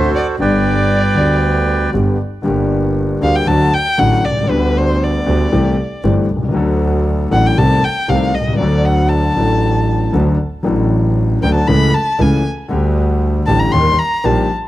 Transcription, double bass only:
0, 0, Header, 1, 2, 480
1, 0, Start_track
1, 0, Tempo, 512821
1, 365, Time_signature, 4, 2, 24, 8
1, 13740, End_track
2, 0, Start_track
2, 0, Title_t, "Double bass"
2, 0, Program_c, 0, 43
2, 367, Note_on_c, 0, 31, 78
2, 1051, Note_off_c, 0, 31, 0
2, 1090, Note_on_c, 0, 38, 68
2, 1776, Note_off_c, 0, 38, 0
2, 1815, Note_on_c, 0, 31, 71
2, 2016, Note_off_c, 0, 31, 0
2, 2295, Note_on_c, 0, 31, 75
2, 2979, Note_off_c, 0, 31, 0
2, 3010, Note_on_c, 0, 38, 72
2, 3213, Note_off_c, 0, 38, 0
2, 3250, Note_on_c, 0, 38, 73
2, 3454, Note_off_c, 0, 38, 0
2, 3730, Note_on_c, 0, 33, 74
2, 3933, Note_off_c, 0, 33, 0
2, 3964, Note_on_c, 0, 36, 50
2, 4194, Note_off_c, 0, 36, 0
2, 4200, Note_on_c, 0, 38, 76
2, 4891, Note_off_c, 0, 38, 0
2, 4930, Note_on_c, 0, 38, 82
2, 5133, Note_off_c, 0, 38, 0
2, 5171, Note_on_c, 0, 36, 80
2, 5373, Note_off_c, 0, 36, 0
2, 5657, Note_on_c, 0, 31, 76
2, 5855, Note_off_c, 0, 31, 0
2, 5895, Note_on_c, 0, 36, 52
2, 6126, Note_off_c, 0, 36, 0
2, 6132, Note_on_c, 0, 38, 76
2, 6814, Note_off_c, 0, 38, 0
2, 6852, Note_on_c, 0, 33, 76
2, 7052, Note_off_c, 0, 33, 0
2, 7091, Note_on_c, 0, 36, 84
2, 7291, Note_off_c, 0, 36, 0
2, 7571, Note_on_c, 0, 36, 68
2, 7771, Note_off_c, 0, 36, 0
2, 7815, Note_on_c, 0, 36, 51
2, 8043, Note_off_c, 0, 36, 0
2, 8049, Note_on_c, 0, 38, 72
2, 8733, Note_off_c, 0, 38, 0
2, 8770, Note_on_c, 0, 33, 81
2, 9456, Note_off_c, 0, 33, 0
2, 9487, Note_on_c, 0, 38, 72
2, 9692, Note_off_c, 0, 38, 0
2, 9968, Note_on_c, 0, 33, 76
2, 10656, Note_off_c, 0, 33, 0
2, 10688, Note_on_c, 0, 38, 67
2, 10893, Note_off_c, 0, 38, 0
2, 10934, Note_on_c, 0, 37, 87
2, 11136, Note_off_c, 0, 37, 0
2, 11411, Note_on_c, 0, 37, 80
2, 11614, Note_off_c, 0, 37, 0
2, 11892, Note_on_c, 0, 38, 71
2, 12576, Note_off_c, 0, 38, 0
2, 12607, Note_on_c, 0, 33, 82
2, 12811, Note_off_c, 0, 33, 0
2, 12849, Note_on_c, 0, 39, 78
2, 13051, Note_off_c, 0, 39, 0
2, 13333, Note_on_c, 0, 34, 83
2, 13532, Note_off_c, 0, 34, 0
2, 13740, End_track
0, 0, End_of_file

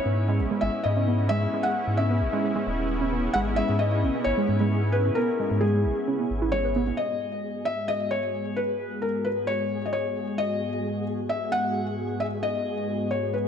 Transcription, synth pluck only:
0, 0, Header, 1, 2, 480
1, 0, Start_track
1, 0, Key_signature, 5, "minor"
1, 0, Tempo, 454545
1, 1619, Time_signature, 4, 2, 24, 8
1, 14226, End_track
2, 0, Start_track
2, 0, Title_t, "Synth pluck"
2, 0, Program_c, 0, 84
2, 60, Note_on_c, 0, 59, 78
2, 166, Note_off_c, 0, 59, 0
2, 300, Note_on_c, 0, 56, 101
2, 406, Note_off_c, 0, 56, 0
2, 420, Note_on_c, 0, 56, 75
2, 526, Note_off_c, 0, 56, 0
2, 539, Note_on_c, 0, 56, 101
2, 646, Note_off_c, 0, 56, 0
2, 659, Note_on_c, 0, 56, 86
2, 773, Note_off_c, 0, 56, 0
2, 1020, Note_on_c, 0, 61, 77
2, 1134, Note_off_c, 0, 61, 0
2, 1139, Note_on_c, 0, 59, 82
2, 1245, Note_off_c, 0, 59, 0
2, 1380, Note_on_c, 0, 56, 102
2, 1486, Note_off_c, 0, 56, 0
2, 1500, Note_on_c, 0, 56, 76
2, 1606, Note_off_c, 0, 56, 0
2, 1621, Note_on_c, 0, 56, 102
2, 1726, Note_off_c, 0, 56, 0
2, 1740, Note_on_c, 0, 56, 79
2, 1854, Note_off_c, 0, 56, 0
2, 2101, Note_on_c, 0, 61, 83
2, 2214, Note_off_c, 0, 61, 0
2, 2220, Note_on_c, 0, 59, 79
2, 2326, Note_off_c, 0, 59, 0
2, 2460, Note_on_c, 0, 56, 102
2, 2566, Note_off_c, 0, 56, 0
2, 2580, Note_on_c, 0, 56, 87
2, 2686, Note_off_c, 0, 56, 0
2, 2700, Note_on_c, 0, 56, 102
2, 2806, Note_off_c, 0, 56, 0
2, 2818, Note_on_c, 0, 56, 78
2, 2933, Note_off_c, 0, 56, 0
2, 3179, Note_on_c, 0, 61, 80
2, 3293, Note_off_c, 0, 61, 0
2, 3299, Note_on_c, 0, 59, 79
2, 3405, Note_off_c, 0, 59, 0
2, 3539, Note_on_c, 0, 56, 100
2, 3645, Note_off_c, 0, 56, 0
2, 3659, Note_on_c, 0, 56, 78
2, 3765, Note_off_c, 0, 56, 0
2, 3779, Note_on_c, 0, 56, 100
2, 3885, Note_off_c, 0, 56, 0
2, 3899, Note_on_c, 0, 56, 77
2, 4013, Note_off_c, 0, 56, 0
2, 4259, Note_on_c, 0, 61, 76
2, 4373, Note_off_c, 0, 61, 0
2, 4379, Note_on_c, 0, 59, 77
2, 4485, Note_off_c, 0, 59, 0
2, 4619, Note_on_c, 0, 56, 106
2, 4726, Note_off_c, 0, 56, 0
2, 4739, Note_on_c, 0, 56, 75
2, 4845, Note_off_c, 0, 56, 0
2, 4859, Note_on_c, 0, 56, 99
2, 4965, Note_off_c, 0, 56, 0
2, 4979, Note_on_c, 0, 56, 82
2, 5093, Note_off_c, 0, 56, 0
2, 5339, Note_on_c, 0, 61, 80
2, 5453, Note_off_c, 0, 61, 0
2, 5458, Note_on_c, 0, 59, 83
2, 5565, Note_off_c, 0, 59, 0
2, 5699, Note_on_c, 0, 56, 97
2, 5805, Note_off_c, 0, 56, 0
2, 5820, Note_on_c, 0, 56, 77
2, 5926, Note_off_c, 0, 56, 0
2, 5938, Note_on_c, 0, 56, 101
2, 6045, Note_off_c, 0, 56, 0
2, 6060, Note_on_c, 0, 56, 78
2, 6173, Note_off_c, 0, 56, 0
2, 6419, Note_on_c, 0, 61, 83
2, 6533, Note_off_c, 0, 61, 0
2, 6538, Note_on_c, 0, 59, 76
2, 6645, Note_off_c, 0, 59, 0
2, 6778, Note_on_c, 0, 64, 103
2, 6885, Note_off_c, 0, 64, 0
2, 6898, Note_on_c, 0, 56, 84
2, 6962, Note_off_c, 0, 56, 0
2, 7019, Note_on_c, 0, 71, 79
2, 7125, Note_off_c, 0, 71, 0
2, 7140, Note_on_c, 0, 59, 105
2, 7203, Note_off_c, 0, 59, 0
2, 7259, Note_on_c, 0, 59, 79
2, 7366, Note_off_c, 0, 59, 0
2, 14226, End_track
0, 0, End_of_file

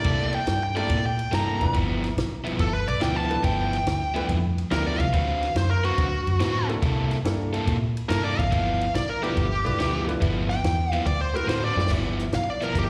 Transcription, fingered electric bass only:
0, 0, Header, 1, 2, 480
1, 0, Start_track
1, 0, Tempo, 423430
1, 56, Time_signature, 4, 2, 24, 8
1, 14620, End_track
2, 0, Start_track
2, 0, Title_t, "Fingered electric bass"
2, 0, Program_c, 0, 33
2, 56, Note_on_c, 0, 36, 87
2, 449, Note_off_c, 0, 36, 0
2, 542, Note_on_c, 0, 43, 93
2, 932, Note_off_c, 0, 43, 0
2, 1024, Note_on_c, 0, 46, 87
2, 1414, Note_off_c, 0, 46, 0
2, 1503, Note_on_c, 0, 43, 91
2, 1768, Note_off_c, 0, 43, 0
2, 1821, Note_on_c, 0, 29, 88
2, 1948, Note_off_c, 0, 29, 0
2, 1977, Note_on_c, 0, 31, 91
2, 2370, Note_off_c, 0, 31, 0
2, 2462, Note_on_c, 0, 35, 94
2, 2853, Note_off_c, 0, 35, 0
2, 2944, Note_on_c, 0, 31, 93
2, 3208, Note_off_c, 0, 31, 0
2, 3271, Note_on_c, 0, 35, 92
2, 3394, Note_off_c, 0, 35, 0
2, 3420, Note_on_c, 0, 38, 89
2, 3812, Note_off_c, 0, 38, 0
2, 3902, Note_on_c, 0, 31, 96
2, 4293, Note_off_c, 0, 31, 0
2, 4384, Note_on_c, 0, 38, 91
2, 4774, Note_off_c, 0, 38, 0
2, 4860, Note_on_c, 0, 41, 96
2, 5252, Note_off_c, 0, 41, 0
2, 5342, Note_on_c, 0, 38, 94
2, 5607, Note_off_c, 0, 38, 0
2, 5664, Note_on_c, 0, 36, 90
2, 5790, Note_off_c, 0, 36, 0
2, 5819, Note_on_c, 0, 38, 93
2, 6211, Note_off_c, 0, 38, 0
2, 6292, Note_on_c, 0, 42, 93
2, 6687, Note_off_c, 0, 42, 0
2, 6781, Note_on_c, 0, 38, 90
2, 7046, Note_off_c, 0, 38, 0
2, 7106, Note_on_c, 0, 42, 89
2, 7231, Note_off_c, 0, 42, 0
2, 7257, Note_on_c, 0, 45, 96
2, 7650, Note_off_c, 0, 45, 0
2, 7736, Note_on_c, 0, 36, 93
2, 8129, Note_off_c, 0, 36, 0
2, 8216, Note_on_c, 0, 43, 90
2, 8609, Note_off_c, 0, 43, 0
2, 8700, Note_on_c, 0, 46, 92
2, 9091, Note_off_c, 0, 46, 0
2, 9175, Note_on_c, 0, 43, 98
2, 9442, Note_off_c, 0, 43, 0
2, 9509, Note_on_c, 0, 33, 87
2, 9632, Note_off_c, 0, 33, 0
2, 9660, Note_on_c, 0, 31, 91
2, 10051, Note_off_c, 0, 31, 0
2, 10145, Note_on_c, 0, 35, 96
2, 10534, Note_off_c, 0, 35, 0
2, 10626, Note_on_c, 0, 31, 88
2, 10889, Note_off_c, 0, 31, 0
2, 10954, Note_on_c, 0, 35, 98
2, 11075, Note_off_c, 0, 35, 0
2, 11105, Note_on_c, 0, 38, 95
2, 11494, Note_off_c, 0, 38, 0
2, 11589, Note_on_c, 0, 31, 101
2, 11976, Note_off_c, 0, 31, 0
2, 12053, Note_on_c, 0, 40, 99
2, 12447, Note_off_c, 0, 40, 0
2, 12542, Note_on_c, 0, 38, 93
2, 12932, Note_off_c, 0, 38, 0
2, 13004, Note_on_c, 0, 45, 97
2, 13276, Note_off_c, 0, 45, 0
2, 13333, Note_on_c, 0, 42, 92
2, 13463, Note_off_c, 0, 42, 0
2, 13504, Note_on_c, 0, 31, 82
2, 13893, Note_off_c, 0, 31, 0
2, 13975, Note_on_c, 0, 35, 86
2, 14369, Note_off_c, 0, 35, 0
2, 14457, Note_on_c, 0, 31, 85
2, 14620, Note_off_c, 0, 31, 0
2, 14620, End_track
0, 0, End_of_file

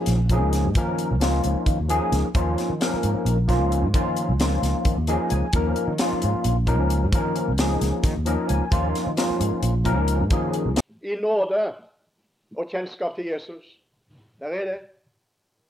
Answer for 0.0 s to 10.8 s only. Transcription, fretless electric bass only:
0, 0, Header, 1, 3, 480
1, 0, Start_track
1, 0, Tempo, 454890
1, 804, Time_signature, 7, 3, 24, 8
1, 11401, End_track
2, 0, Start_track
2, 0, Title_t, "Fretless electric bass"
2, 0, Program_c, 0, 35
2, 73, Note_on_c, 0, 34, 86
2, 442, Note_off_c, 0, 34, 0
2, 442, Note_on_c, 0, 37, 71
2, 685, Note_on_c, 0, 44, 78
2, 701, Note_off_c, 0, 37, 0
2, 784, Note_off_c, 0, 44, 0
2, 795, Note_on_c, 0, 51, 78
2, 1169, Note_on_c, 0, 37, 74
2, 1185, Note_off_c, 0, 51, 0
2, 1465, Note_off_c, 0, 37, 0
2, 1526, Note_on_c, 0, 37, 78
2, 1625, Note_off_c, 0, 37, 0
2, 1763, Note_on_c, 0, 51, 92
2, 1863, Note_off_c, 0, 51, 0
2, 1895, Note_on_c, 0, 39, 73
2, 2090, Note_off_c, 0, 39, 0
2, 2237, Note_on_c, 0, 37, 93
2, 2340, Note_off_c, 0, 37, 0
2, 2480, Note_on_c, 0, 39, 78
2, 2681, Note_off_c, 0, 39, 0
2, 2843, Note_on_c, 0, 51, 73
2, 2943, Note_off_c, 0, 51, 0
2, 3203, Note_on_c, 0, 44, 81
2, 3304, Note_off_c, 0, 44, 0
2, 3430, Note_on_c, 0, 34, 84
2, 3809, Note_off_c, 0, 34, 0
2, 3809, Note_on_c, 0, 37, 71
2, 4036, Note_on_c, 0, 44, 77
2, 4052, Note_off_c, 0, 37, 0
2, 4139, Note_off_c, 0, 44, 0
2, 4157, Note_on_c, 0, 51, 78
2, 4522, Note_on_c, 0, 37, 78
2, 4537, Note_off_c, 0, 51, 0
2, 4821, Note_off_c, 0, 37, 0
2, 4878, Note_on_c, 0, 37, 79
2, 4981, Note_off_c, 0, 37, 0
2, 5125, Note_on_c, 0, 51, 81
2, 5225, Note_off_c, 0, 51, 0
2, 5244, Note_on_c, 0, 39, 72
2, 5443, Note_off_c, 0, 39, 0
2, 5608, Note_on_c, 0, 37, 88
2, 5706, Note_off_c, 0, 37, 0
2, 5837, Note_on_c, 0, 39, 79
2, 6039, Note_off_c, 0, 39, 0
2, 6198, Note_on_c, 0, 51, 73
2, 6300, Note_off_c, 0, 51, 0
2, 6578, Note_on_c, 0, 44, 82
2, 6672, Note_off_c, 0, 44, 0
2, 6800, Note_on_c, 0, 34, 90
2, 7164, Note_off_c, 0, 34, 0
2, 7164, Note_on_c, 0, 37, 75
2, 7423, Note_on_c, 0, 44, 85
2, 7439, Note_off_c, 0, 37, 0
2, 7515, Note_off_c, 0, 44, 0
2, 7523, Note_on_c, 0, 51, 74
2, 7893, Note_on_c, 0, 37, 65
2, 7909, Note_off_c, 0, 51, 0
2, 8187, Note_off_c, 0, 37, 0
2, 8244, Note_on_c, 0, 37, 80
2, 8344, Note_off_c, 0, 37, 0
2, 8481, Note_on_c, 0, 51, 89
2, 8581, Note_off_c, 0, 51, 0
2, 8615, Note_on_c, 0, 39, 78
2, 8809, Note_off_c, 0, 39, 0
2, 8968, Note_on_c, 0, 37, 99
2, 9065, Note_off_c, 0, 37, 0
2, 9200, Note_on_c, 0, 39, 84
2, 9400, Note_off_c, 0, 39, 0
2, 9566, Note_on_c, 0, 51, 77
2, 9664, Note_off_c, 0, 51, 0
2, 9922, Note_on_c, 0, 44, 86
2, 10022, Note_off_c, 0, 44, 0
2, 10155, Note_on_c, 0, 34, 102
2, 10513, Note_off_c, 0, 34, 0
2, 10513, Note_on_c, 0, 37, 75
2, 10763, Note_on_c, 0, 44, 80
2, 10779, Note_off_c, 0, 37, 0
2, 10862, Note_off_c, 0, 44, 0
2, 10879, Note_on_c, 0, 51, 77
2, 11242, Note_on_c, 0, 37, 74
2, 11258, Note_off_c, 0, 51, 0
2, 11401, Note_off_c, 0, 37, 0
2, 11401, End_track
3, 0, Start_track
3, 0, Title_t, "Muted fretless electric bass strokes"
3, 2370, Note_on_c, 9, 29, 35
3, 2475, Note_off_c, 9, 29, 0
3, 3096, Note_on_c, 9, 29, 35
3, 3202, Note_off_c, 9, 29, 0
3, 3319, Note_on_c, 9, 29, 31
3, 3424, Note_off_c, 9, 29, 0
3, 5715, Note_on_c, 9, 29, 34
3, 5820, Note_off_c, 9, 29, 0
3, 6463, Note_on_c, 9, 29, 31
3, 6568, Note_off_c, 9, 29, 0
3, 6690, Note_on_c, 9, 29, 32
3, 6796, Note_off_c, 9, 29, 0
3, 9092, Note_on_c, 9, 29, 37
3, 9197, Note_off_c, 9, 29, 0
3, 9814, Note_on_c, 9, 29, 33
3, 9919, Note_off_c, 9, 29, 0
3, 10048, Note_on_c, 9, 29, 31
3, 10154, Note_off_c, 9, 29, 0
3, 11401, End_track
0, 0, End_of_file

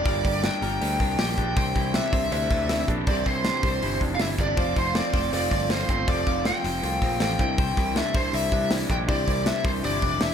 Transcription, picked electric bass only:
0, 0, Header, 1, 2, 480
1, 0, Start_track
1, 0, Tempo, 376176
1, 69, Time_signature, 4, 2, 24, 8
1, 13182, End_track
2, 0, Start_track
2, 0, Title_t, "Picked electric bass"
2, 0, Program_c, 0, 34
2, 72, Note_on_c, 0, 31, 104
2, 275, Note_off_c, 0, 31, 0
2, 315, Note_on_c, 0, 31, 111
2, 620, Note_off_c, 0, 31, 0
2, 791, Note_on_c, 0, 31, 92
2, 996, Note_off_c, 0, 31, 0
2, 1038, Note_on_c, 0, 38, 89
2, 1240, Note_off_c, 0, 38, 0
2, 1277, Note_on_c, 0, 36, 95
2, 1479, Note_off_c, 0, 36, 0
2, 1518, Note_on_c, 0, 34, 85
2, 1720, Note_off_c, 0, 34, 0
2, 1757, Note_on_c, 0, 34, 87
2, 1960, Note_off_c, 0, 34, 0
2, 1999, Note_on_c, 0, 36, 102
2, 2201, Note_off_c, 0, 36, 0
2, 2242, Note_on_c, 0, 36, 107
2, 2546, Note_off_c, 0, 36, 0
2, 2716, Note_on_c, 0, 36, 116
2, 2920, Note_off_c, 0, 36, 0
2, 2956, Note_on_c, 0, 38, 104
2, 3160, Note_off_c, 0, 38, 0
2, 3196, Note_on_c, 0, 38, 87
2, 3605, Note_off_c, 0, 38, 0
2, 3679, Note_on_c, 0, 34, 89
2, 3882, Note_off_c, 0, 34, 0
2, 3919, Note_on_c, 0, 36, 103
2, 4122, Note_off_c, 0, 36, 0
2, 4161, Note_on_c, 0, 36, 115
2, 4466, Note_off_c, 0, 36, 0
2, 4637, Note_on_c, 0, 36, 96
2, 4841, Note_off_c, 0, 36, 0
2, 4880, Note_on_c, 0, 31, 86
2, 5083, Note_off_c, 0, 31, 0
2, 5115, Note_on_c, 0, 29, 108
2, 5321, Note_off_c, 0, 29, 0
2, 5357, Note_on_c, 0, 31, 80
2, 5562, Note_off_c, 0, 31, 0
2, 5593, Note_on_c, 0, 31, 91
2, 5800, Note_off_c, 0, 31, 0
2, 5838, Note_on_c, 0, 29, 102
2, 6042, Note_off_c, 0, 29, 0
2, 6080, Note_on_c, 0, 29, 90
2, 6385, Note_off_c, 0, 29, 0
2, 6554, Note_on_c, 0, 29, 96
2, 6759, Note_off_c, 0, 29, 0
2, 6796, Note_on_c, 0, 29, 93
2, 7001, Note_off_c, 0, 29, 0
2, 7033, Note_on_c, 0, 31, 92
2, 7443, Note_off_c, 0, 31, 0
2, 7517, Note_on_c, 0, 31, 91
2, 7721, Note_off_c, 0, 31, 0
2, 7759, Note_on_c, 0, 29, 101
2, 7962, Note_off_c, 0, 29, 0
2, 7999, Note_on_c, 0, 29, 97
2, 8304, Note_off_c, 0, 29, 0
2, 8478, Note_on_c, 0, 29, 110
2, 8681, Note_off_c, 0, 29, 0
2, 8717, Note_on_c, 0, 36, 95
2, 8920, Note_off_c, 0, 36, 0
2, 8954, Note_on_c, 0, 34, 87
2, 9158, Note_off_c, 0, 34, 0
2, 9197, Note_on_c, 0, 33, 101
2, 9400, Note_off_c, 0, 33, 0
2, 9435, Note_on_c, 0, 36, 105
2, 9842, Note_off_c, 0, 36, 0
2, 9918, Note_on_c, 0, 36, 104
2, 10222, Note_off_c, 0, 36, 0
2, 10396, Note_on_c, 0, 36, 99
2, 10598, Note_off_c, 0, 36, 0
2, 10632, Note_on_c, 0, 36, 95
2, 10836, Note_off_c, 0, 36, 0
2, 10874, Note_on_c, 0, 36, 79
2, 11280, Note_off_c, 0, 36, 0
2, 11351, Note_on_c, 0, 34, 107
2, 11555, Note_off_c, 0, 34, 0
2, 11596, Note_on_c, 0, 36, 104
2, 11797, Note_off_c, 0, 36, 0
2, 11835, Note_on_c, 0, 36, 100
2, 12139, Note_off_c, 0, 36, 0
2, 12309, Note_on_c, 0, 36, 109
2, 12513, Note_off_c, 0, 36, 0
2, 12553, Note_on_c, 0, 31, 90
2, 12755, Note_off_c, 0, 31, 0
2, 12792, Note_on_c, 0, 29, 101
2, 12994, Note_off_c, 0, 29, 0
2, 13033, Note_on_c, 0, 28, 104
2, 13182, Note_off_c, 0, 28, 0
2, 13182, End_track
0, 0, End_of_file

